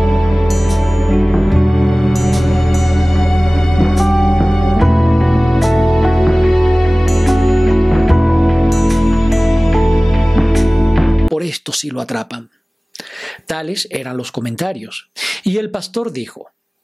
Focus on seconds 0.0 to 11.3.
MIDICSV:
0, 0, Header, 1, 8, 480
1, 0, Start_track
1, 0, Tempo, 821918
1, 882, Time_signature, 4, 2, 24, 8
1, 6589, End_track
2, 0, Start_track
2, 0, Title_t, "Hammered dulcimer"
2, 0, Program_c, 0, 15
2, 0, Note_on_c, 0, 69, 80
2, 0, Note_on_c, 0, 71, 92
2, 565, Note_off_c, 0, 71, 0
2, 1643, Note_off_c, 0, 69, 0
2, 2333, Note_on_c, 0, 67, 80
2, 2811, Note_on_c, 0, 71, 95
2, 3292, Note_on_c, 0, 69, 85
2, 3530, Note_on_c, 0, 66, 85
2, 3565, Note_off_c, 0, 67, 0
2, 4250, Note_off_c, 0, 66, 0
2, 4252, Note_on_c, 0, 66, 78
2, 4407, Note_off_c, 0, 71, 0
2, 4730, Note_on_c, 0, 71, 90
2, 5002, Note_off_c, 0, 69, 0
2, 5690, Note_on_c, 0, 69, 78
2, 6150, Note_off_c, 0, 66, 0
2, 6326, Note_off_c, 0, 71, 0
2, 6589, Note_off_c, 0, 69, 0
2, 6589, End_track
3, 0, Start_track
3, 0, Title_t, "Synth texture"
3, 0, Program_c, 1, 99
3, 0, Note_on_c, 1, 61, 68
3, 0, Note_on_c, 1, 73, 72
3, 6589, Note_off_c, 1, 61, 0
3, 6589, Note_off_c, 1, 73, 0
3, 6589, End_track
4, 0, Start_track
4, 0, Title_t, "Clean electric guitar"
4, 0, Program_c, 2, 27
4, 2800, Note_on_c, 2, 64, 82
4, 3020, Note_off_c, 2, 64, 0
4, 3042, Note_on_c, 2, 66, 83
4, 3260, Note_off_c, 2, 66, 0
4, 3281, Note_on_c, 2, 76, 86
4, 3511, Note_off_c, 2, 76, 0
4, 3523, Note_on_c, 2, 64, 92
4, 3741, Note_off_c, 2, 64, 0
4, 3763, Note_on_c, 2, 66, 95
4, 4221, Note_off_c, 2, 66, 0
4, 4243, Note_on_c, 2, 61, 63
4, 4472, Note_off_c, 2, 61, 0
4, 4720, Note_on_c, 2, 64, 87
4, 4951, Note_off_c, 2, 64, 0
4, 5444, Note_on_c, 2, 76, 73
4, 5672, Note_off_c, 2, 76, 0
4, 6161, Note_on_c, 2, 66, 66
4, 6391, Note_off_c, 2, 66, 0
4, 6589, End_track
5, 0, Start_track
5, 0, Title_t, "Tine electric piano"
5, 0, Program_c, 3, 4
5, 0, Control_c, 3, 64, 127
5, 0, Note_on_c, 3, 55, 78
5, 0, Note_on_c, 3, 62, 71
5, 0, Note_on_c, 3, 66, 83
5, 606, Note_off_c, 3, 55, 0
5, 620, Note_off_c, 3, 62, 0
5, 633, Note_off_c, 3, 66, 0
5, 634, Note_on_c, 3, 55, 70
5, 646, Note_on_c, 3, 62, 65
5, 660, Note_on_c, 3, 66, 80
5, 852, Note_off_c, 3, 55, 0
5, 858, Note_off_c, 3, 62, 0
5, 859, Note_on_c, 3, 55, 65
5, 865, Note_off_c, 3, 66, 0
5, 885, Note_on_c, 3, 62, 61
5, 911, Note_on_c, 3, 66, 72
5, 2170, Note_off_c, 3, 55, 0
5, 2183, Note_off_c, 3, 62, 0
5, 2196, Note_off_c, 3, 66, 0
5, 2205, Note_on_c, 3, 55, 65
5, 2216, Note_on_c, 3, 62, 61
5, 2230, Note_on_c, 3, 66, 68
5, 2325, Note_off_c, 3, 55, 0
5, 2331, Note_off_c, 3, 62, 0
5, 2338, Note_off_c, 3, 66, 0
5, 2780, Note_on_c, 3, 57, 83
5, 2806, Note_on_c, 3, 61, 77
5, 2811, Control_c, 3, 64, 0
5, 2833, Note_on_c, 3, 64, 93
5, 2908, Control_c, 3, 64, 127
5, 4445, Note_off_c, 3, 57, 0
5, 4458, Note_off_c, 3, 61, 0
5, 4472, Note_off_c, 3, 64, 0
5, 4473, Note_on_c, 3, 57, 73
5, 4487, Note_on_c, 3, 61, 68
5, 4499, Note_on_c, 3, 64, 84
5, 4692, Note_off_c, 3, 57, 0
5, 4699, Note_off_c, 3, 61, 0
5, 4700, Note_on_c, 3, 57, 72
5, 4705, Note_off_c, 3, 64, 0
5, 4726, Note_on_c, 3, 61, 63
5, 4752, Note_on_c, 3, 64, 75
5, 6011, Note_off_c, 3, 57, 0
5, 6024, Note_off_c, 3, 61, 0
5, 6037, Note_off_c, 3, 64, 0
5, 6044, Note_on_c, 3, 57, 65
5, 6057, Note_on_c, 3, 61, 63
5, 6070, Note_on_c, 3, 64, 78
5, 6164, Note_off_c, 3, 57, 0
5, 6171, Note_off_c, 3, 61, 0
5, 6177, Note_off_c, 3, 64, 0
5, 6589, End_track
6, 0, Start_track
6, 0, Title_t, "String section"
6, 0, Program_c, 4, 48
6, 0, Note_on_c, 4, 50, 64
6, 0, Note_on_c, 4, 55, 58
6, 0, Note_on_c, 4, 64, 74
6, 865, Note_off_c, 4, 64, 0
6, 882, Note_on_c, 4, 78, 68
6, 2781, Note_off_c, 4, 50, 0
6, 2781, Note_off_c, 4, 55, 0
6, 2783, Note_off_c, 4, 78, 0
6, 2806, Note_on_c, 4, 52, 66
6, 2806, Note_on_c, 4, 57, 62
6, 2806, Note_on_c, 4, 66, 72
6, 4705, Note_off_c, 4, 66, 0
6, 4722, Note_on_c, 4, 64, 72
6, 6589, Note_off_c, 4, 52, 0
6, 6589, Note_off_c, 4, 57, 0
6, 6589, Note_off_c, 4, 64, 0
6, 6589, End_track
7, 0, Start_track
7, 0, Title_t, "Upright bass"
7, 0, Program_c, 5, 32
7, 0, Note_on_c, 5, 28, 71
7, 864, Note_off_c, 5, 28, 0
7, 885, Note_on_c, 5, 28, 71
7, 2782, Note_off_c, 5, 28, 0
7, 2808, Note_on_c, 5, 28, 71
7, 4703, Note_off_c, 5, 28, 0
7, 4725, Note_on_c, 5, 28, 77
7, 6589, Note_off_c, 5, 28, 0
7, 6589, End_track
8, 0, Start_track
8, 0, Title_t, "Drums"
8, 52, Note_on_c, 9, 42, 35
8, 110, Note_off_c, 9, 42, 0
8, 162, Note_on_c, 9, 46, 57
8, 220, Note_off_c, 9, 46, 0
8, 292, Note_on_c, 9, 42, 38
8, 294, Note_on_c, 9, 81, 74
8, 351, Note_off_c, 9, 42, 0
8, 353, Note_off_c, 9, 81, 0
8, 402, Note_on_c, 9, 46, 71
8, 406, Note_on_c, 9, 82, 72
8, 460, Note_off_c, 9, 46, 0
8, 464, Note_off_c, 9, 82, 0
8, 534, Note_on_c, 9, 42, 39
8, 592, Note_off_c, 9, 42, 0
8, 641, Note_on_c, 9, 46, 54
8, 699, Note_off_c, 9, 46, 0
8, 782, Note_on_c, 9, 38, 38
8, 841, Note_off_c, 9, 38, 0
8, 879, Note_on_c, 9, 46, 74
8, 937, Note_off_c, 9, 46, 0
8, 1118, Note_on_c, 9, 46, 59
8, 1177, Note_off_c, 9, 46, 0
8, 1259, Note_on_c, 9, 81, 68
8, 1318, Note_off_c, 9, 81, 0
8, 1358, Note_on_c, 9, 46, 70
8, 1361, Note_on_c, 9, 82, 66
8, 1417, Note_off_c, 9, 46, 0
8, 1419, Note_off_c, 9, 82, 0
8, 1491, Note_on_c, 9, 42, 41
8, 1549, Note_off_c, 9, 42, 0
8, 1600, Note_on_c, 9, 46, 58
8, 1602, Note_on_c, 9, 81, 52
8, 1659, Note_off_c, 9, 46, 0
8, 1660, Note_off_c, 9, 81, 0
8, 1842, Note_on_c, 9, 46, 67
8, 1900, Note_off_c, 9, 46, 0
8, 2081, Note_on_c, 9, 46, 57
8, 2139, Note_off_c, 9, 46, 0
8, 2221, Note_on_c, 9, 38, 37
8, 2280, Note_off_c, 9, 38, 0
8, 2319, Note_on_c, 9, 82, 72
8, 2320, Note_on_c, 9, 46, 76
8, 2378, Note_off_c, 9, 46, 0
8, 2378, Note_off_c, 9, 82, 0
8, 2561, Note_on_c, 9, 46, 56
8, 2571, Note_on_c, 9, 38, 47
8, 2619, Note_off_c, 9, 46, 0
8, 2630, Note_off_c, 9, 38, 0
8, 2692, Note_on_c, 9, 42, 41
8, 2750, Note_off_c, 9, 42, 0
8, 2799, Note_on_c, 9, 46, 81
8, 2857, Note_off_c, 9, 46, 0
8, 3040, Note_on_c, 9, 46, 62
8, 3098, Note_off_c, 9, 46, 0
8, 3279, Note_on_c, 9, 46, 74
8, 3283, Note_on_c, 9, 82, 73
8, 3337, Note_off_c, 9, 46, 0
8, 3341, Note_off_c, 9, 82, 0
8, 3520, Note_on_c, 9, 46, 64
8, 3578, Note_off_c, 9, 46, 0
8, 3660, Note_on_c, 9, 38, 42
8, 3719, Note_off_c, 9, 38, 0
8, 3757, Note_on_c, 9, 46, 72
8, 3816, Note_off_c, 9, 46, 0
8, 3889, Note_on_c, 9, 42, 39
8, 3947, Note_off_c, 9, 42, 0
8, 3999, Note_on_c, 9, 46, 57
8, 4057, Note_off_c, 9, 46, 0
8, 4131, Note_on_c, 9, 42, 40
8, 4135, Note_on_c, 9, 81, 70
8, 4189, Note_off_c, 9, 42, 0
8, 4193, Note_off_c, 9, 81, 0
8, 4239, Note_on_c, 9, 46, 78
8, 4246, Note_on_c, 9, 82, 78
8, 4298, Note_off_c, 9, 46, 0
8, 4304, Note_off_c, 9, 82, 0
8, 4371, Note_on_c, 9, 42, 37
8, 4430, Note_off_c, 9, 42, 0
8, 4479, Note_on_c, 9, 46, 60
8, 4537, Note_off_c, 9, 46, 0
8, 4622, Note_on_c, 9, 38, 36
8, 4680, Note_off_c, 9, 38, 0
8, 4718, Note_on_c, 9, 46, 76
8, 4777, Note_off_c, 9, 46, 0
8, 4959, Note_on_c, 9, 46, 59
8, 5017, Note_off_c, 9, 46, 0
8, 5092, Note_on_c, 9, 81, 69
8, 5150, Note_off_c, 9, 81, 0
8, 5196, Note_on_c, 9, 82, 69
8, 5199, Note_on_c, 9, 46, 75
8, 5255, Note_off_c, 9, 82, 0
8, 5257, Note_off_c, 9, 46, 0
8, 5331, Note_on_c, 9, 42, 40
8, 5390, Note_off_c, 9, 42, 0
8, 5440, Note_on_c, 9, 46, 59
8, 5443, Note_on_c, 9, 81, 47
8, 5498, Note_off_c, 9, 46, 0
8, 5501, Note_off_c, 9, 81, 0
8, 5680, Note_on_c, 9, 46, 76
8, 5738, Note_off_c, 9, 46, 0
8, 5920, Note_on_c, 9, 46, 60
8, 5979, Note_off_c, 9, 46, 0
8, 6063, Note_on_c, 9, 38, 37
8, 6121, Note_off_c, 9, 38, 0
8, 6160, Note_on_c, 9, 46, 78
8, 6166, Note_on_c, 9, 82, 79
8, 6218, Note_off_c, 9, 46, 0
8, 6225, Note_off_c, 9, 82, 0
8, 6399, Note_on_c, 9, 46, 60
8, 6410, Note_on_c, 9, 38, 49
8, 6457, Note_off_c, 9, 46, 0
8, 6468, Note_off_c, 9, 38, 0
8, 6532, Note_on_c, 9, 42, 41
8, 6589, Note_off_c, 9, 42, 0
8, 6589, End_track
0, 0, End_of_file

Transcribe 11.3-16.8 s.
por esto si lo atrapan. Tales eran los comentarios. Y el pastor dijo,